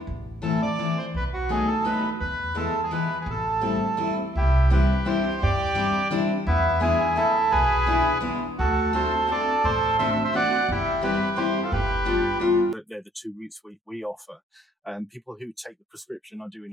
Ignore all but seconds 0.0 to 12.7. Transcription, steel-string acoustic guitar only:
\new Staff \with { instrumentName = "Steel-string acoustic guitar" } { \time 3/4 \key a \minor \tempo 4 = 170 r4 <e a c' e'>8 r8 <e a c' e'>8 r8 | r4 <fis a b dis'>8 r8 <fis a b dis'>8 r8 | r4 <e gis b e'>8 r8 <e gis b e'>8 r8 | r4 <g a c' e'>8 r8 <g a c' e'>8 r8 |
\key c \major r4 <g c' d' e'>8 r8 <g c' d' e'>8 r8 | r4 <g c' d' e'>8 r8 <g c' d' e'>8 r8 | r4 <gis b d' e'>8 r8 <gis b d' e'>8 r8 | r4 <gis b d' e'>8 r8 <gis b d' e'>8 r8 |
r4 <a c' d' fis'>8 r8 <a c' d' fis'>8 r8 | r4 <a c' d' fis'>8 r8 <a c' d' fis'>8 r8 | r4 <g c' e' g'>8 r8 <g c' e' g'>8 r8 | r4 <g b d' f'>8 r8 <g b d' f'>8 r8 | }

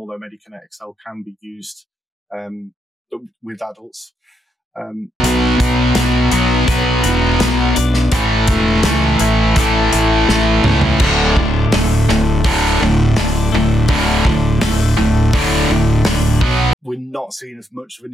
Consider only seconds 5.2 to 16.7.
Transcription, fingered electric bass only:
\new Staff \with { instrumentName = "Fingered electric bass" } { \clef bass \time 4/4 \key d \major \tempo 4 = 83 b,,8 b,,8 b,,8 b,,8 b,,8 e,,8 b,,8 b,,8 | a,,8 e,,8 cis,8 a,,8 a,,8 a,,8 a,,8 cis,8 | d,,4 d,,8 d,,8 d,,8 d,,8 d,,8 d,,8 | d,,8 d,,8 d,,8 d,,8 d,,8 d,,8 d,,8 b,,8 | }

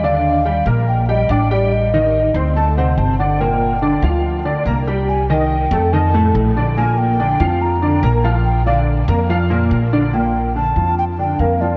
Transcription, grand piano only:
\new Staff \with { instrumentName = "Grand piano" } { \time 4/4 \key bes \major \tempo 4 = 142 <d d' d''>4 <g g' g''>8 <bes bes' bes''>4 <g g' g''>8 <d' d'' d'''>8 <g g' g''>8~ | <g g' g''>8 <ees ees' ees''>4 <c' c'' c'''>8 <a a' a''>8 <c c' c''>4 <d d' d''>8 | <bes, bes bes'>4 <d d' d''>8 <f f' f''>4 <d d' d''>8 <bes bes' bes''>8 <g g' g''>8~ | <g g' g''>8 <ees ees' ees''>4 <a a' a''>8 <ees ees' ees''>8 <a, a a'>4 <d d' d''>8 |
<bes, bes bes'>4 <d d' d''>8 <f f' f''>4 <d d' d''>8 <bes bes' bes''>8 <f f' f''>8~ | <f f' f''>8 <d d' d''>4 <bes bes' bes''>8 <f f' f''>8 <bes, bes bes'>4 <d d' d''>8 | <bes, bes>4 <d d'>8 <f f'>4 <d d'>8 <bes bes'>8 <f f'>8 | }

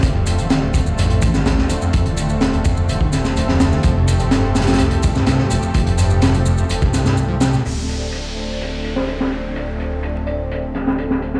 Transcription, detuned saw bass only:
\new Staff \with { instrumentName = "Detuned saw bass" } { \clef bass \time 4/4 \key d \minor \tempo 4 = 126 d,,2 a,,4 a,,8 d,,8 | d,,2 d,,2 | f,,2 c,4 c,8 f,,8 | f,,2 f,,8 c,4. |
d,,1~ | d,,1 | }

